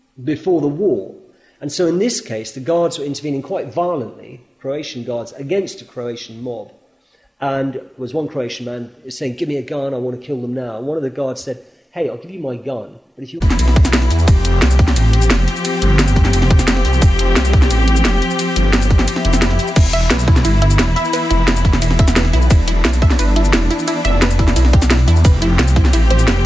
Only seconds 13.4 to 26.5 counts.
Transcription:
Already playing: F1 E3 B3 E4
13.42 kick, open hi-hat
13.50 snare, shaker
13.59 B1, closed hi-hat, ride, shaker
13.68 snare
13.76 kick, closed hi-hat
13.85 snare, shaker
13.93 snare, closed hi-hat, ride, shaker
14.02 snare
14.10 E2, open hi-hat, shaker
14.19 shaker
14.28 F1 F3 C4 G4, kick, closed hi-hat, ride, shaker
14.45 closed hi-hat, shaker
14.62 C2, snare, closed hi-hat, ride, shaker
14.71 shaker
14.79 kick, open hi-hat
14.88 snare, shaker
14.96 A1, closed hi-hat, ride, shaker
15.13 closed hi-hat
15.22 shaker
15.30 F1, snare, closed hi-hat, ride, shaker
15.48 open hi-hat
15.56 shaker
15.65 closed hi-hat, ride, shaker
15.82 G1, closed hi-hat, shaker
15.99 snare, closed hi-hat, ride, shaker
16.08 shaker
16.16 kick, open hi-hat
16.25 snare, shaker
16.33 F1, closed hi-hat, ride, shaker
16.42 snare
16.50 kick, closed hi-hat
16.59 snare, shaker
16.68 snare, closed hi-hat, ride, shaker
16.76 snare
16.85 C2, open hi-hat
16.93 shaker
17.02 F1, kick, closed hi-hat, ride, shaker
17.19 closed hi-hat, shaker
17.36 C2, snare, closed hi-hat, ride, shaker
17.45 shaker
17.53 kick, open hi-hat
17.62 snare, shaker
17.71 A1, closed hi-hat, ride, shaker
17.88 closed hi-hat
17.96 shaker
18.05 F1, snare, closed hi-hat, ride, shaker
18.22 open hi-hat
18.31 shaker
18.39 closed hi-hat, ride, shaker
18.56 G1, closed hi-hat, shaker
18.73 snare, closed hi-hat, ride, shaker
18.82 shaker
18.90 kick, open hi-hat
18.99 snare, shaker
19.08 closed hi-hat, ride, swell, shaker
19.16 snare
19.25 F1, closed hi-hat
19.33 snare, shaker
19.42 snare, closed hi-hat, ride, shaker
19.50 snare
19.59 open hi-hat, shaker
19.68 shaker
19.76 E1 E3 B3 E4, kick, closed hi-hat, crash, ride, shaker
19.93 E5, closed hi-hat, shaker
20.10 B1 B4, snare, closed hi-hat, ride, shaker
20.19 shaker
20.28 E4, kick, open hi-hat
20.36 snare, shaker
20.45 G1 E4, closed hi-hat, ride, shaker
20.62 E4, closed hi-hat
20.70 shaker
20.79 E1 E4, snare, closed hi-hat, ride, shaker
20.96 E5, open hi-hat
21.05 shaker
21.13 B4, closed hi-hat, ride, shaker
21.31 F1 E4, closed hi-hat, shaker
21.48 E4, snare, closed hi-hat, ride, shaker
21.56 shaker
21.65 E4, kick, open hi-hat
21.73 snare, shaker
21.82 E1 E4, closed hi-hat, ride, shaker
21.91 snare
21.99 E5, kick, closed hi-hat
22.08 snare, shaker
22.16 B4, snare, closed hi-hat, ride, shaker
22.25 snare
22.33 B1 E4, open hi-hat
22.42 shaker
22.51 E1 D4 E4, kick, closed hi-hat, ride, shaker
22.68 E4, closed hi-hat, shaker
22.85 B1 E4, snare, closed hi-hat, ride, shaker
22.93 shaker
23.02 E5, kick, open hi-hat
23.10 snare, shaker
23.19 G1 B4, closed hi-hat, ride, shaker
23.36 E4, closed hi-hat
23.45 shaker
23.53 E1 E4, snare, closed hi-hat, ride, shaker
23.70 E4, open hi-hat
23.79 shaker
23.88 E4, closed hi-hat, ride, shaker
24.05 F1 E5, closed hi-hat, shaker
24.22 B4, snare, closed hi-hat, ride, shaker
24.30 shaker
24.39 E4, kick, open hi-hat
24.48 snare, shaker
24.56 B1 E4, closed hi-hat, ride, shaker
24.65 snare
24.73 G4, kick, closed hi-hat
24.82 snare, shaker
24.90 E4, snare, closed hi-hat, ride, shaker
24.99 snare
25.08 E2 E4, open hi-hat, shaker
25.16 shaker
25.25 F1 F3 C4 G4 B4, kick, closed hi-hat, ride, shaker
25.42 E4, closed hi-hat, shaker
25.59 C2 F4, snare, closed hi-hat, ride, shaker
25.68 shaker
25.76 E4, kick, open hi-hat
25.85 snare, shaker
25.93 A1 E4, closed hi-hat, ride, shaker
26.10 C5, closed hi-hat
26.19 shaker
26.28 F1 B4, snare, closed hi-hat, ride, shaker

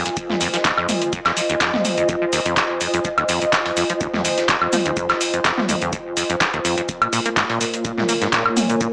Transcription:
Already playing: F4 A#4 C5 D#5 G#5
0.05 F2, closed hi-hat, cabasa
0.17 kick, closed hi-hat, cabasa, shaker
0.30 F2, snare, mid tom
0.40 F2, open hi-hat, cabasa, shaker
0.54 F3, snare, closed hi-hat, cabasa
0.65 D#2, kick, snare, clap, closed hi-hat, cabasa, shaker
0.78 F2, high woodblock
0.89 F2, mid tom, open hi-hat, cabasa, shaker
1.02 closed hi-hat, cabasa
1.13 F2, kick, closed hi-hat, cabasa, shaker
1.26 F2, snare, clap, closed hi-hat, high woodblock
1.37 F3, open hi-hat, cabasa, shaker
1.49 D#2, closed hi-hat, cabasa
1.61 F2, kick, snare, clap, closed hi-hat, cabasa, shaker
1.74 F2, snare, mid tom
1.85 mid tom, open hi-hat, cabasa, shaker
1.98 F2, closed hi-hat, cabasa
2.09 F2, kick, closed hi-hat, cabasa, shaker
2.22 F3
2.32 D#2, open hi-hat, cabasa, shaker
2.45 F2, closed hi-hat, cabasa
2.56 kick, snare, clap, closed hi-hat, cabasa, shaker
2.80 F2, open hi-hat, cabasa, shaker
2.94 F2, closed hi-hat, cabasa
3.04 F3, kick, closed hi-hat, cabasa, shaker
3.18 D#2, closed hi-hat, high woodblock
3.29 F2, open hi-hat, cabasa, shaker
3.42 F2, closed hi-hat, cabasa
3.52 kick, snare, clap, closed hi-hat, cabasa, shaker
3.66 F2, closed hi-hat
3.77 F2, open hi-hat, cabasa, shaker
3.90 F3, closed hi-hat, cabasa
4.01 D#2, kick, closed hi-hat, cabasa, shaker
4.14 F2, snare, mid tom
4.25 F2, open hi-hat, cabasa, shaker
4.38 snare, closed hi-hat, cabasa
4.49 F2, kick, snare, clap, closed hi-hat, cabasa, shaker
4.62 F2, high woodblock
4.72 F3, mid tom, open hi-hat, cabasa, shaker
4.85 D#2, closed hi-hat, cabasa
4.97 F2, kick, closed hi-hat, cabasa, shaker
5.10 F2, snare, clap, closed hi-hat, high woodblock
5.21 open hi-hat, cabasa, shaker
5.33 F2, closed hi-hat, cabasa
5.45 F2, kick, snare, clap, closed hi-hat, cabasa, shaker
5.58 F3, snare, mid tom
5.69 D#2, mid tom, open hi-hat, cabasa, shaker
5.81 F2, closed hi-hat, cabasa
5.93 F2, kick, closed hi-hat, cabasa, shaker
6.17 F2, open hi-hat, cabasa, shaker
6.30 F2, closed hi-hat, cabasa
6.41 F3, kick, snare, clap, closed hi-hat, cabasa, shaker
6.54 D#2, closed hi-hat
6.65 F2, open hi-hat, cabasa, shaker
6.78 F2, closed hi-hat, cabasa
6.89 A#3 F4 A#4, kick, closed hi-hat, cabasa, shaker
7.02 A#2, closed hi-hat, high woodblock
7.12 A#2 A#4 C#5, open hi-hat, cabasa, shaker
7.26 A#3, closed hi-hat, cabasa
7.37 G#2, kick, snare, clap, closed hi-hat, cabasa, shaker
7.50 A#2, closed hi-hat
7.61 A#2, open hi-hat, cabasa, shaker
7.69 G#5
7.74 closed hi-hat, cabasa
7.85 A#2, kick, closed hi-hat, cabasa, shaker
7.98 A#2, snare, mid tom
8.09 A#3, open hi-hat, cabasa, shaker
8.22 G#2, snare, closed hi-hat, cabasa
8.32 A#2, kick, snare, clap, closed hi-hat, cabasa, shaker
8.46 A#2, high woodblock
8.57 mid tom, open hi-hat, cabasa, shaker
8.70 A#2, closed hi-hat, cabasa
8.81 A#2, kick, closed hi-hat, cabasa, shaker

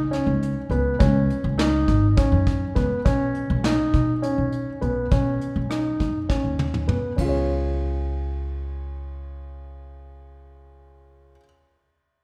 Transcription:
Already playing: C#3
0.11 C#4, snare, closed hi-hat
0.26 C#2
0.43 closed hi-hat
0.70 C#2 B3, closed hi-hat
0.99 C#2 C#4, kick, closed hi-hat
1.30 closed hi-hat
1.44 C#2
1.58 D#4, snare, closed hi-hat
1.88 G#1, kick, closed hi-hat
2.17 C#4, kick, closed hi-hat
2.32 F#2
2.47 kick, closed hi-hat
2.75 C#2 B3, kick, closed hi-hat
3.05 B1 C#4, kick, closed hi-hat
3.35 closed hi-hat
3.50 B1
3.64 D#4, snare, closed hi-hat
3.94 B2, kick, closed hi-hat
4.22 C#4, closed hi-hat
4.38 B1
4.52 closed hi-hat
4.81 B1 B3, closed hi-hat
5.11 B1 C#4, kick, closed hi-hat
5.41 closed hi-hat
5.56 B1
5.70 D#4, cross-stick, closed hi-hat
6.00 F#2, kick, closed hi-hat
6.29 C#4, kick, snare
6.45 D#2
6.59 high tom
6.74 mid tom
6.88 B2 B3, mid tom
7.16 C#2 C#4, kick, ride
7.20 F4 G#4
7.28 C#5

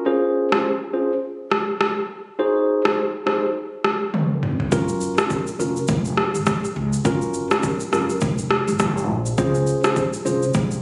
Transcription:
0.06 C#4 F4 G#4 C5
0.52 C#4 F4 G#4 C5, cross-stick
0.93 C#4 F4 G#4 C5
1.52 cross-stick
1.81 cross-stick
2.39 D#4 F#4 G#4 C5
2.85 D#4 F#4 G#4 C5, cross-stick
3.26 D#4 F#4 G#4 C5, cross-stick
3.84 cross-stick
4.14 high tom
4.43 mid tom
4.60 floor tom
4.72 F#1 C#4 F4 F#4 A#4, kick, shaker
4.88 shaker
5.01 shaker
5.18 C#4 F4 F#4 A#4, cross-stick, shaker
5.30 kick, shaker
5.47 shaker
5.59 F1 C#4 F4 F#4 A#4, shaker
5.76 shaker
5.88 F1, kick, shaker
6.05 shaker
6.17 cross-stick
6.35 G#1, shaker
6.46 kick, cross-stick, shaker
6.65 shaker
6.76 C#2
6.93 shaker
7.05 F#1 C#4 F4 F#4 A#4, kick, shaker
7.22 shaker
7.34 shaker
7.51 C#4 F4 F#4 A#4, cross-stick, shaker
7.63 kick, shaker
7.80 shaker
7.92 F#1 C#4 F4 F#4 A#4, cross-stick, shaker
8.09 shaker
8.21 F1, kick, shaker
8.38 shaker
8.51 cross-stick
8.68 G#1, shaker
8.79 F#1, kick, cross-stick, shaker
8.98 shaker
9.09 A#1
9.26 shaker
9.38 C#2 C#4 F4 G#4 C5, kick, shaker
9.54 shaker
9.67 shaker
9.84 C#4 F4 G#4 C5, cross-stick, shaker
9.96 kick, shaker
10.13 shaker
10.25 C2 C#4 F4 G#4 C5, shaker
10.43 shaker
10.54 C2, kick, shaker
10.71 shaker

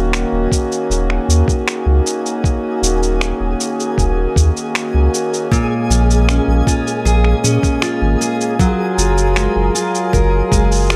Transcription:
Already playing: D#1 D#3 A#3 C#4 F#4 G#4 G#5
0.13 finger snap, shaker
0.32 D#1
0.52 kick, shaker
0.72 shaker
0.90 D#1, shaker
1.10 finger snap
1.28 D#2, shaker
1.48 kick, shaker
1.68 finger snap, shaker
1.86 C#2
2.07 shaker
2.26 shaker
2.44 kick, shaker
2.82 D#1, shaker
3.03 shaker
3.21 finger snap, shaker
3.40 D#1
3.60 shaker
3.80 shaker
3.98 D#1, kick, shaker
4.36 D#2, kick, shaker
4.57 shaker
4.75 finger snap, shaker
4.94 C#2
5.14 shaker
5.34 shaker
5.51 A#2 G#3, kick, shaker
5.90 A#1 F4, shaker
6.10 shaker
6.29 C#4, finger snap, shaker
6.48 A#1
6.67 F4, kick, shaker
6.87 shaker
7.05 A#1 G#4, shaker
7.24 finger snap
7.44 A#2 C#4, shaker
7.63 kick, shaker
7.82 F4, finger snap, shaker
8.02 G#1
8.21 G#4, shaker
8.41 shaker
8.59 F#3 F4 G#4 A#4, kick, shaker
8.98 F#1 F4, shaker
9.18 shaker
9.36 G#3, finger snap, shaker
9.56 F#1
9.75 F4, shaker
9.95 shaker
10.13 F#1 A#4, kick, shaker
10.52 F#1 G#3, kick, shaker
10.72 shaker
10.74 shaker
10.76 shaker
10.79 shaker
10.82 shaker
10.84 shaker
10.86 shaker
10.89 F4, finger snap, shaker
10.91 shaker

